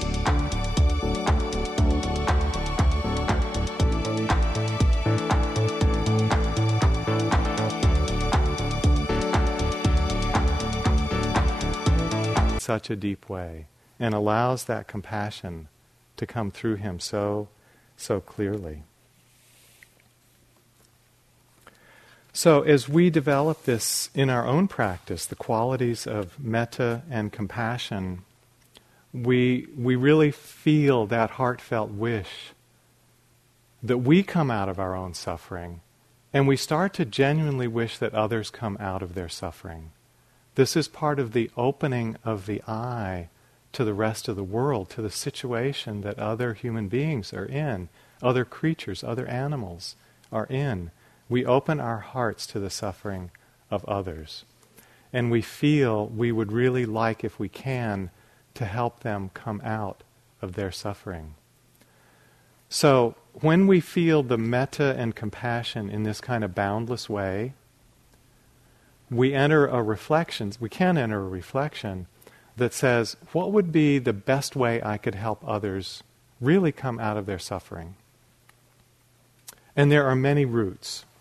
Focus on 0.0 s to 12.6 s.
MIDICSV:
0, 0, Header, 1, 5, 480
1, 0, Start_track
1, 0, Key_signature, 2, "major"
1, 0, Tempo, 504202
1, 1694, Time_signature, 4, 2, 24, 8
1, 11984, End_track
2, 0, Start_track
2, 0, Title_t, "String section"
2, 0, Program_c, 0, 48
2, 0, Note_on_c, 0, 69, 81
2, 0, Note_on_c, 0, 74, 75
2, 0, Note_on_c, 0, 78, 71
2, 0, Note_on_c, 0, 86, 87
2, 1674, Note_off_c, 0, 86, 0
2, 1697, Note_on_c, 0, 85, 93
2, 3576, Note_off_c, 0, 78, 0
2, 3596, Note_off_c, 0, 85, 0
2, 3613, Note_on_c, 0, 76, 72
2, 3613, Note_on_c, 0, 86, 95
2, 5514, Note_off_c, 0, 76, 0
2, 5531, Note_on_c, 0, 78, 71
2, 7416, Note_off_c, 0, 69, 0
2, 7416, Note_off_c, 0, 74, 0
2, 7453, Note_on_c, 0, 69, 78
2, 7453, Note_on_c, 0, 74, 74
2, 11255, Note_off_c, 0, 74, 0
2, 11255, Note_off_c, 0, 78, 0
2, 11290, Note_on_c, 0, 74, 77
2, 11291, Note_on_c, 0, 76, 74
2, 11984, Note_off_c, 0, 69, 0
2, 11984, Note_off_c, 0, 74, 0
2, 11984, Note_off_c, 0, 76, 0
2, 11984, Note_off_c, 0, 86, 0
2, 11984, End_track
3, 0, Start_track
3, 0, Title_t, "Electric grand piano"
3, 0, Program_c, 1, 2
3, 0, Note_on_c, 1, 54, 68
3, 0, Note_on_c, 1, 57, 64
3, 0, Note_on_c, 1, 62, 62
3, 0, Note_on_c, 1, 69, 74
3, 945, Note_off_c, 1, 54, 0
3, 945, Note_off_c, 1, 57, 0
3, 945, Note_off_c, 1, 62, 0
3, 945, Note_off_c, 1, 69, 0
3, 974, Note_on_c, 1, 54, 96
3, 974, Note_on_c, 1, 57, 86
3, 975, Note_on_c, 1, 62, 85
3, 975, Note_on_c, 1, 69, 107
3, 1185, Note_off_c, 1, 54, 0
3, 1185, Note_off_c, 1, 57, 0
3, 1185, Note_off_c, 1, 62, 0
3, 1185, Note_off_c, 1, 69, 0
3, 1214, Note_on_c, 1, 54, 81
3, 1214, Note_on_c, 1, 57, 73
3, 1214, Note_on_c, 1, 62, 69
3, 1214, Note_on_c, 1, 69, 92
3, 1665, Note_off_c, 1, 54, 0
3, 1665, Note_off_c, 1, 57, 0
3, 1665, Note_off_c, 1, 62, 0
3, 1665, Note_off_c, 1, 69, 0
3, 1694, Note_on_c, 1, 54, 76
3, 1694, Note_on_c, 1, 57, 71
3, 1694, Note_on_c, 1, 62, 69
3, 1694, Note_on_c, 1, 69, 85
3, 2865, Note_off_c, 1, 54, 0
3, 2865, Note_off_c, 1, 57, 0
3, 2865, Note_off_c, 1, 62, 0
3, 2865, Note_off_c, 1, 69, 0
3, 2894, Note_on_c, 1, 54, 81
3, 2894, Note_on_c, 1, 57, 70
3, 2894, Note_on_c, 1, 62, 68
3, 2895, Note_on_c, 1, 69, 82
3, 3585, Note_off_c, 1, 54, 0
3, 3585, Note_off_c, 1, 57, 0
3, 3585, Note_off_c, 1, 62, 0
3, 3586, Note_off_c, 1, 69, 0
3, 3613, Note_on_c, 1, 52, 71
3, 3613, Note_on_c, 1, 57, 66
3, 3613, Note_on_c, 1, 62, 66
3, 3613, Note_on_c, 1, 69, 78
3, 4784, Note_off_c, 1, 52, 0
3, 4784, Note_off_c, 1, 62, 0
3, 4785, Note_off_c, 1, 57, 0
3, 4785, Note_off_c, 1, 69, 0
3, 4812, Note_on_c, 1, 52, 96
3, 4812, Note_on_c, 1, 57, 87
3, 4812, Note_on_c, 1, 62, 87
3, 4812, Note_on_c, 1, 69, 102
3, 5024, Note_off_c, 1, 52, 0
3, 5024, Note_off_c, 1, 57, 0
3, 5024, Note_off_c, 1, 62, 0
3, 5024, Note_off_c, 1, 69, 0
3, 5051, Note_on_c, 1, 52, 81
3, 5052, Note_on_c, 1, 57, 71
3, 5052, Note_on_c, 1, 62, 76
3, 5052, Note_on_c, 1, 69, 91
3, 5504, Note_off_c, 1, 52, 0
3, 5504, Note_off_c, 1, 57, 0
3, 5504, Note_off_c, 1, 62, 0
3, 5504, Note_off_c, 1, 69, 0
3, 5531, Note_on_c, 1, 52, 83
3, 5532, Note_on_c, 1, 57, 68
3, 5532, Note_on_c, 1, 62, 74
3, 5532, Note_on_c, 1, 69, 87
3, 6704, Note_off_c, 1, 52, 0
3, 6704, Note_off_c, 1, 57, 0
3, 6704, Note_off_c, 1, 62, 0
3, 6704, Note_off_c, 1, 69, 0
3, 6733, Note_on_c, 1, 52, 80
3, 6733, Note_on_c, 1, 57, 74
3, 6733, Note_on_c, 1, 62, 76
3, 6733, Note_on_c, 1, 69, 92
3, 7065, Note_off_c, 1, 52, 0
3, 7065, Note_off_c, 1, 57, 0
3, 7065, Note_off_c, 1, 62, 0
3, 7065, Note_off_c, 1, 69, 0
3, 7093, Note_on_c, 1, 52, 81
3, 7093, Note_on_c, 1, 57, 74
3, 7093, Note_on_c, 1, 62, 74
3, 7093, Note_on_c, 1, 69, 94
3, 7425, Note_off_c, 1, 52, 0
3, 7425, Note_off_c, 1, 57, 0
3, 7425, Note_off_c, 1, 62, 0
3, 7425, Note_off_c, 1, 69, 0
3, 7454, Note_on_c, 1, 54, 73
3, 7454, Note_on_c, 1, 57, 67
3, 7454, Note_on_c, 1, 62, 65
3, 7454, Note_on_c, 1, 69, 81
3, 8625, Note_off_c, 1, 54, 0
3, 8625, Note_off_c, 1, 57, 0
3, 8625, Note_off_c, 1, 62, 0
3, 8625, Note_off_c, 1, 69, 0
3, 8655, Note_on_c, 1, 54, 95
3, 8655, Note_on_c, 1, 57, 84
3, 8655, Note_on_c, 1, 62, 87
3, 8655, Note_on_c, 1, 69, 106
3, 8865, Note_off_c, 1, 54, 0
3, 8865, Note_off_c, 1, 57, 0
3, 8865, Note_off_c, 1, 62, 0
3, 8865, Note_off_c, 1, 69, 0
3, 8894, Note_on_c, 1, 62, 76
3, 8895, Note_on_c, 1, 54, 82
3, 8895, Note_on_c, 1, 57, 72
3, 8895, Note_on_c, 1, 69, 87
3, 9345, Note_off_c, 1, 54, 0
3, 9345, Note_off_c, 1, 57, 0
3, 9345, Note_off_c, 1, 62, 0
3, 9345, Note_off_c, 1, 69, 0
3, 9375, Note_on_c, 1, 54, 79
3, 9375, Note_on_c, 1, 57, 74
3, 9375, Note_on_c, 1, 62, 74
3, 9375, Note_on_c, 1, 69, 85
3, 10546, Note_off_c, 1, 54, 0
3, 10546, Note_off_c, 1, 57, 0
3, 10546, Note_off_c, 1, 62, 0
3, 10546, Note_off_c, 1, 69, 0
3, 10573, Note_on_c, 1, 54, 80
3, 10574, Note_on_c, 1, 57, 74
3, 10574, Note_on_c, 1, 62, 73
3, 10574, Note_on_c, 1, 69, 90
3, 11265, Note_off_c, 1, 54, 0
3, 11265, Note_off_c, 1, 57, 0
3, 11265, Note_off_c, 1, 62, 0
3, 11265, Note_off_c, 1, 69, 0
3, 11294, Note_on_c, 1, 52, 70
3, 11294, Note_on_c, 1, 57, 65
3, 11294, Note_on_c, 1, 62, 67
3, 11294, Note_on_c, 1, 69, 79
3, 11984, Note_off_c, 1, 52, 0
3, 11984, Note_off_c, 1, 57, 0
3, 11984, Note_off_c, 1, 62, 0
3, 11984, Note_off_c, 1, 69, 0
3, 11984, End_track
4, 0, Start_track
4, 0, Title_t, "Analog synth bass"
4, 0, Program_c, 2, 38
4, 13, Note_on_c, 2, 26, 96
4, 213, Note_off_c, 2, 26, 0
4, 254, Note_on_c, 2, 38, 93
4, 453, Note_off_c, 2, 38, 0
4, 493, Note_on_c, 2, 26, 77
4, 693, Note_off_c, 2, 26, 0
4, 734, Note_on_c, 2, 38, 94
4, 933, Note_off_c, 2, 38, 0
4, 973, Note_on_c, 2, 26, 86
4, 1073, Note_off_c, 2, 26, 0
4, 1214, Note_on_c, 2, 38, 75
4, 1314, Note_off_c, 2, 38, 0
4, 1455, Note_on_c, 2, 26, 84
4, 1554, Note_off_c, 2, 26, 0
4, 1694, Note_on_c, 2, 38, 101
4, 1893, Note_off_c, 2, 38, 0
4, 1934, Note_on_c, 2, 26, 96
4, 2133, Note_off_c, 2, 26, 0
4, 2174, Note_on_c, 2, 38, 90
4, 2373, Note_off_c, 2, 38, 0
4, 2414, Note_on_c, 2, 26, 80
4, 2613, Note_off_c, 2, 26, 0
4, 2654, Note_on_c, 2, 38, 83
4, 2853, Note_off_c, 2, 38, 0
4, 2893, Note_on_c, 2, 26, 89
4, 3093, Note_off_c, 2, 26, 0
4, 3134, Note_on_c, 2, 38, 91
4, 3234, Note_off_c, 2, 38, 0
4, 3374, Note_on_c, 2, 26, 101
4, 3473, Note_off_c, 2, 26, 0
4, 3614, Note_on_c, 2, 33, 103
4, 3813, Note_off_c, 2, 33, 0
4, 3853, Note_on_c, 2, 45, 99
4, 4053, Note_off_c, 2, 45, 0
4, 4093, Note_on_c, 2, 33, 92
4, 4293, Note_off_c, 2, 33, 0
4, 4333, Note_on_c, 2, 45, 81
4, 4533, Note_off_c, 2, 45, 0
4, 4573, Note_on_c, 2, 33, 92
4, 4773, Note_off_c, 2, 33, 0
4, 4814, Note_on_c, 2, 45, 89
4, 4913, Note_off_c, 2, 45, 0
4, 5053, Note_on_c, 2, 33, 79
4, 5153, Note_off_c, 2, 33, 0
4, 5293, Note_on_c, 2, 45, 88
4, 5393, Note_off_c, 2, 45, 0
4, 5533, Note_on_c, 2, 33, 108
4, 5733, Note_off_c, 2, 33, 0
4, 5771, Note_on_c, 2, 45, 92
4, 5972, Note_off_c, 2, 45, 0
4, 6013, Note_on_c, 2, 33, 91
4, 6213, Note_off_c, 2, 33, 0
4, 6252, Note_on_c, 2, 45, 82
4, 6452, Note_off_c, 2, 45, 0
4, 6493, Note_on_c, 2, 33, 84
4, 6693, Note_off_c, 2, 33, 0
4, 6732, Note_on_c, 2, 45, 83
4, 6932, Note_off_c, 2, 45, 0
4, 6973, Note_on_c, 2, 33, 93
4, 7073, Note_off_c, 2, 33, 0
4, 7213, Note_on_c, 2, 45, 98
4, 7313, Note_off_c, 2, 45, 0
4, 7453, Note_on_c, 2, 38, 100
4, 7653, Note_off_c, 2, 38, 0
4, 7693, Note_on_c, 2, 26, 93
4, 7893, Note_off_c, 2, 26, 0
4, 7933, Note_on_c, 2, 38, 91
4, 8133, Note_off_c, 2, 38, 0
4, 8173, Note_on_c, 2, 26, 82
4, 8373, Note_off_c, 2, 26, 0
4, 8413, Note_on_c, 2, 38, 90
4, 8613, Note_off_c, 2, 38, 0
4, 8652, Note_on_c, 2, 26, 90
4, 8752, Note_off_c, 2, 26, 0
4, 8893, Note_on_c, 2, 38, 82
4, 8993, Note_off_c, 2, 38, 0
4, 9133, Note_on_c, 2, 26, 85
4, 9233, Note_off_c, 2, 26, 0
4, 9374, Note_on_c, 2, 38, 99
4, 9573, Note_off_c, 2, 38, 0
4, 9612, Note_on_c, 2, 26, 100
4, 9812, Note_off_c, 2, 26, 0
4, 9853, Note_on_c, 2, 38, 90
4, 10053, Note_off_c, 2, 38, 0
4, 10092, Note_on_c, 2, 26, 81
4, 10292, Note_off_c, 2, 26, 0
4, 10333, Note_on_c, 2, 38, 88
4, 10533, Note_off_c, 2, 38, 0
4, 10572, Note_on_c, 2, 26, 84
4, 10773, Note_off_c, 2, 26, 0
4, 10814, Note_on_c, 2, 38, 92
4, 10913, Note_off_c, 2, 38, 0
4, 11051, Note_on_c, 2, 26, 98
4, 11152, Note_off_c, 2, 26, 0
4, 11294, Note_on_c, 2, 33, 105
4, 11493, Note_off_c, 2, 33, 0
4, 11533, Note_on_c, 2, 45, 98
4, 11733, Note_off_c, 2, 45, 0
4, 11773, Note_on_c, 2, 33, 91
4, 11973, Note_off_c, 2, 33, 0
4, 11984, End_track
5, 0, Start_track
5, 0, Title_t, "Drums"
5, 13, Note_on_c, 9, 42, 69
5, 108, Note_off_c, 9, 42, 0
5, 134, Note_on_c, 9, 42, 41
5, 229, Note_off_c, 9, 42, 0
5, 252, Note_on_c, 9, 39, 112
5, 252, Note_on_c, 9, 42, 94
5, 254, Note_on_c, 9, 36, 105
5, 348, Note_off_c, 9, 39, 0
5, 348, Note_off_c, 9, 42, 0
5, 349, Note_off_c, 9, 36, 0
5, 373, Note_on_c, 9, 42, 37
5, 468, Note_off_c, 9, 42, 0
5, 493, Note_on_c, 9, 42, 63
5, 588, Note_off_c, 9, 42, 0
5, 613, Note_on_c, 9, 42, 39
5, 708, Note_off_c, 9, 42, 0
5, 733, Note_on_c, 9, 42, 97
5, 734, Note_on_c, 9, 36, 112
5, 828, Note_off_c, 9, 42, 0
5, 829, Note_off_c, 9, 36, 0
5, 853, Note_on_c, 9, 42, 39
5, 948, Note_off_c, 9, 42, 0
5, 1093, Note_on_c, 9, 42, 40
5, 1188, Note_off_c, 9, 42, 0
5, 1212, Note_on_c, 9, 39, 108
5, 1212, Note_on_c, 9, 42, 88
5, 1214, Note_on_c, 9, 36, 121
5, 1308, Note_off_c, 9, 39, 0
5, 1308, Note_off_c, 9, 42, 0
5, 1310, Note_off_c, 9, 36, 0
5, 1333, Note_on_c, 9, 42, 42
5, 1428, Note_off_c, 9, 42, 0
5, 1453, Note_on_c, 9, 42, 68
5, 1548, Note_off_c, 9, 42, 0
5, 1573, Note_on_c, 9, 42, 39
5, 1669, Note_off_c, 9, 42, 0
5, 1694, Note_on_c, 9, 36, 120
5, 1694, Note_on_c, 9, 42, 89
5, 1789, Note_off_c, 9, 42, 0
5, 1790, Note_off_c, 9, 36, 0
5, 1814, Note_on_c, 9, 42, 40
5, 1909, Note_off_c, 9, 42, 0
5, 1934, Note_on_c, 9, 42, 61
5, 2029, Note_off_c, 9, 42, 0
5, 2054, Note_on_c, 9, 42, 37
5, 2149, Note_off_c, 9, 42, 0
5, 2174, Note_on_c, 9, 36, 112
5, 2174, Note_on_c, 9, 39, 126
5, 2174, Note_on_c, 9, 42, 95
5, 2269, Note_off_c, 9, 39, 0
5, 2269, Note_off_c, 9, 42, 0
5, 2270, Note_off_c, 9, 36, 0
5, 2294, Note_on_c, 9, 42, 37
5, 2389, Note_off_c, 9, 42, 0
5, 2415, Note_on_c, 9, 42, 64
5, 2510, Note_off_c, 9, 42, 0
5, 2534, Note_on_c, 9, 42, 39
5, 2629, Note_off_c, 9, 42, 0
5, 2654, Note_on_c, 9, 36, 117
5, 2654, Note_on_c, 9, 39, 61
5, 2654, Note_on_c, 9, 42, 87
5, 2750, Note_off_c, 9, 36, 0
5, 2750, Note_off_c, 9, 39, 0
5, 2750, Note_off_c, 9, 42, 0
5, 2775, Note_on_c, 9, 42, 40
5, 2870, Note_off_c, 9, 42, 0
5, 3015, Note_on_c, 9, 42, 40
5, 3110, Note_off_c, 9, 42, 0
5, 3134, Note_on_c, 9, 36, 118
5, 3134, Note_on_c, 9, 39, 117
5, 3134, Note_on_c, 9, 42, 85
5, 3229, Note_off_c, 9, 36, 0
5, 3229, Note_off_c, 9, 39, 0
5, 3229, Note_off_c, 9, 42, 0
5, 3254, Note_on_c, 9, 42, 40
5, 3350, Note_off_c, 9, 42, 0
5, 3374, Note_on_c, 9, 42, 63
5, 3469, Note_off_c, 9, 42, 0
5, 3494, Note_on_c, 9, 42, 40
5, 3589, Note_off_c, 9, 42, 0
5, 3614, Note_on_c, 9, 36, 120
5, 3615, Note_on_c, 9, 42, 89
5, 3709, Note_off_c, 9, 36, 0
5, 3710, Note_off_c, 9, 42, 0
5, 3734, Note_on_c, 9, 42, 39
5, 3830, Note_off_c, 9, 42, 0
5, 3854, Note_on_c, 9, 42, 63
5, 3949, Note_off_c, 9, 42, 0
5, 3973, Note_on_c, 9, 42, 39
5, 4068, Note_off_c, 9, 42, 0
5, 4093, Note_on_c, 9, 39, 125
5, 4093, Note_on_c, 9, 42, 88
5, 4094, Note_on_c, 9, 36, 114
5, 4188, Note_off_c, 9, 39, 0
5, 4188, Note_off_c, 9, 42, 0
5, 4189, Note_off_c, 9, 36, 0
5, 4213, Note_on_c, 9, 42, 36
5, 4308, Note_off_c, 9, 42, 0
5, 4333, Note_on_c, 9, 42, 61
5, 4428, Note_off_c, 9, 42, 0
5, 4453, Note_on_c, 9, 42, 36
5, 4549, Note_off_c, 9, 42, 0
5, 4573, Note_on_c, 9, 36, 122
5, 4573, Note_on_c, 9, 42, 88
5, 4668, Note_off_c, 9, 36, 0
5, 4668, Note_off_c, 9, 42, 0
5, 4694, Note_on_c, 9, 42, 36
5, 4789, Note_off_c, 9, 42, 0
5, 4934, Note_on_c, 9, 42, 40
5, 5029, Note_off_c, 9, 42, 0
5, 5052, Note_on_c, 9, 39, 117
5, 5052, Note_on_c, 9, 42, 85
5, 5053, Note_on_c, 9, 36, 119
5, 5147, Note_off_c, 9, 39, 0
5, 5147, Note_off_c, 9, 42, 0
5, 5148, Note_off_c, 9, 36, 0
5, 5173, Note_on_c, 9, 42, 39
5, 5268, Note_off_c, 9, 42, 0
5, 5292, Note_on_c, 9, 42, 64
5, 5387, Note_off_c, 9, 42, 0
5, 5412, Note_on_c, 9, 42, 38
5, 5507, Note_off_c, 9, 42, 0
5, 5532, Note_on_c, 9, 36, 117
5, 5532, Note_on_c, 9, 42, 81
5, 5627, Note_off_c, 9, 42, 0
5, 5628, Note_off_c, 9, 36, 0
5, 5652, Note_on_c, 9, 42, 36
5, 5748, Note_off_c, 9, 42, 0
5, 5772, Note_on_c, 9, 42, 62
5, 5867, Note_off_c, 9, 42, 0
5, 5891, Note_on_c, 9, 42, 37
5, 5987, Note_off_c, 9, 42, 0
5, 6011, Note_on_c, 9, 39, 124
5, 6011, Note_on_c, 9, 42, 85
5, 6012, Note_on_c, 9, 36, 110
5, 6107, Note_off_c, 9, 39, 0
5, 6107, Note_off_c, 9, 42, 0
5, 6108, Note_off_c, 9, 36, 0
5, 6131, Note_on_c, 9, 42, 36
5, 6226, Note_off_c, 9, 42, 0
5, 6251, Note_on_c, 9, 42, 59
5, 6347, Note_off_c, 9, 42, 0
5, 6370, Note_on_c, 9, 42, 38
5, 6466, Note_off_c, 9, 42, 0
5, 6490, Note_on_c, 9, 39, 60
5, 6490, Note_on_c, 9, 42, 82
5, 6493, Note_on_c, 9, 36, 111
5, 6585, Note_off_c, 9, 39, 0
5, 6585, Note_off_c, 9, 42, 0
5, 6588, Note_off_c, 9, 36, 0
5, 6611, Note_on_c, 9, 42, 36
5, 6706, Note_off_c, 9, 42, 0
5, 6850, Note_on_c, 9, 42, 37
5, 6946, Note_off_c, 9, 42, 0
5, 6971, Note_on_c, 9, 39, 114
5, 6971, Note_on_c, 9, 42, 79
5, 6973, Note_on_c, 9, 36, 123
5, 7066, Note_off_c, 9, 39, 0
5, 7066, Note_off_c, 9, 42, 0
5, 7068, Note_off_c, 9, 36, 0
5, 7092, Note_on_c, 9, 42, 39
5, 7187, Note_off_c, 9, 42, 0
5, 7212, Note_on_c, 9, 42, 61
5, 7307, Note_off_c, 9, 42, 0
5, 7332, Note_on_c, 9, 42, 38
5, 7427, Note_off_c, 9, 42, 0
5, 7452, Note_on_c, 9, 42, 86
5, 7453, Note_on_c, 9, 36, 114
5, 7547, Note_off_c, 9, 42, 0
5, 7548, Note_off_c, 9, 36, 0
5, 7571, Note_on_c, 9, 42, 37
5, 7667, Note_off_c, 9, 42, 0
5, 7691, Note_on_c, 9, 42, 64
5, 7786, Note_off_c, 9, 42, 0
5, 7812, Note_on_c, 9, 42, 37
5, 7907, Note_off_c, 9, 42, 0
5, 7931, Note_on_c, 9, 39, 114
5, 7931, Note_on_c, 9, 42, 85
5, 7933, Note_on_c, 9, 36, 113
5, 8026, Note_off_c, 9, 39, 0
5, 8026, Note_off_c, 9, 42, 0
5, 8028, Note_off_c, 9, 36, 0
5, 8051, Note_on_c, 9, 42, 35
5, 8146, Note_off_c, 9, 42, 0
5, 8171, Note_on_c, 9, 42, 60
5, 8266, Note_off_c, 9, 42, 0
5, 8291, Note_on_c, 9, 42, 36
5, 8387, Note_off_c, 9, 42, 0
5, 8412, Note_on_c, 9, 42, 86
5, 8413, Note_on_c, 9, 36, 113
5, 8508, Note_off_c, 9, 42, 0
5, 8509, Note_off_c, 9, 36, 0
5, 8532, Note_on_c, 9, 42, 36
5, 8627, Note_off_c, 9, 42, 0
5, 8773, Note_on_c, 9, 42, 38
5, 8868, Note_off_c, 9, 42, 0
5, 8892, Note_on_c, 9, 39, 107
5, 8892, Note_on_c, 9, 42, 81
5, 8893, Note_on_c, 9, 36, 116
5, 8987, Note_off_c, 9, 39, 0
5, 8987, Note_off_c, 9, 42, 0
5, 8989, Note_off_c, 9, 36, 0
5, 9012, Note_on_c, 9, 42, 37
5, 9108, Note_off_c, 9, 42, 0
5, 9133, Note_on_c, 9, 42, 58
5, 9228, Note_off_c, 9, 42, 0
5, 9252, Note_on_c, 9, 42, 36
5, 9348, Note_off_c, 9, 42, 0
5, 9373, Note_on_c, 9, 42, 90
5, 9374, Note_on_c, 9, 36, 118
5, 9468, Note_off_c, 9, 42, 0
5, 9469, Note_off_c, 9, 36, 0
5, 9493, Note_on_c, 9, 42, 38
5, 9588, Note_off_c, 9, 42, 0
5, 9613, Note_on_c, 9, 42, 63
5, 9709, Note_off_c, 9, 42, 0
5, 9733, Note_on_c, 9, 42, 40
5, 9828, Note_off_c, 9, 42, 0
5, 9852, Note_on_c, 9, 39, 120
5, 9852, Note_on_c, 9, 42, 90
5, 9854, Note_on_c, 9, 36, 108
5, 9948, Note_off_c, 9, 39, 0
5, 9948, Note_off_c, 9, 42, 0
5, 9949, Note_off_c, 9, 36, 0
5, 9973, Note_on_c, 9, 42, 38
5, 10069, Note_off_c, 9, 42, 0
5, 10093, Note_on_c, 9, 42, 64
5, 10188, Note_off_c, 9, 42, 0
5, 10214, Note_on_c, 9, 42, 37
5, 10309, Note_off_c, 9, 42, 0
5, 10334, Note_on_c, 9, 36, 109
5, 10334, Note_on_c, 9, 39, 55
5, 10334, Note_on_c, 9, 42, 84
5, 10429, Note_off_c, 9, 36, 0
5, 10429, Note_off_c, 9, 39, 0
5, 10429, Note_off_c, 9, 42, 0
5, 10453, Note_on_c, 9, 42, 38
5, 10548, Note_off_c, 9, 42, 0
5, 10693, Note_on_c, 9, 42, 39
5, 10789, Note_off_c, 9, 42, 0
5, 10813, Note_on_c, 9, 39, 112
5, 10813, Note_on_c, 9, 42, 86
5, 10814, Note_on_c, 9, 36, 109
5, 10908, Note_off_c, 9, 39, 0
5, 10908, Note_off_c, 9, 42, 0
5, 10909, Note_off_c, 9, 36, 0
5, 10932, Note_on_c, 9, 42, 38
5, 11027, Note_off_c, 9, 42, 0
5, 11052, Note_on_c, 9, 42, 60
5, 11147, Note_off_c, 9, 42, 0
5, 11172, Note_on_c, 9, 42, 40
5, 11268, Note_off_c, 9, 42, 0
5, 11293, Note_on_c, 9, 42, 89
5, 11294, Note_on_c, 9, 36, 105
5, 11388, Note_off_c, 9, 42, 0
5, 11389, Note_off_c, 9, 36, 0
5, 11412, Note_on_c, 9, 42, 40
5, 11507, Note_off_c, 9, 42, 0
5, 11532, Note_on_c, 9, 42, 67
5, 11628, Note_off_c, 9, 42, 0
5, 11653, Note_on_c, 9, 42, 40
5, 11748, Note_off_c, 9, 42, 0
5, 11773, Note_on_c, 9, 36, 102
5, 11773, Note_on_c, 9, 39, 115
5, 11773, Note_on_c, 9, 42, 99
5, 11869, Note_off_c, 9, 36, 0
5, 11869, Note_off_c, 9, 39, 0
5, 11869, Note_off_c, 9, 42, 0
5, 11893, Note_on_c, 9, 42, 39
5, 11984, Note_off_c, 9, 42, 0
5, 11984, End_track
0, 0, End_of_file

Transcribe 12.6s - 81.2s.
such a deep way and allows that compassion to come through him so so clearly. So, as we develop this in our own practice, the qualities of metta and compassion we, we really feel that heartfelt wish that we come out of our own suffering and we start to genuinely wish that others come out of their suffering. This is part of the opening of the eye to the rest of the world, to the situation that other human beings are in, other creatures, other animals are in. We open our hearts to the suffering of others. And we feel we would really like, if we can, to help them come out of their suffering. So, when we feel the metta and compassion in this kind of boundless way, we enter a reflection, we can enter a reflection that says, what would be the best way I could help others really come out of their suffering? And there are many routes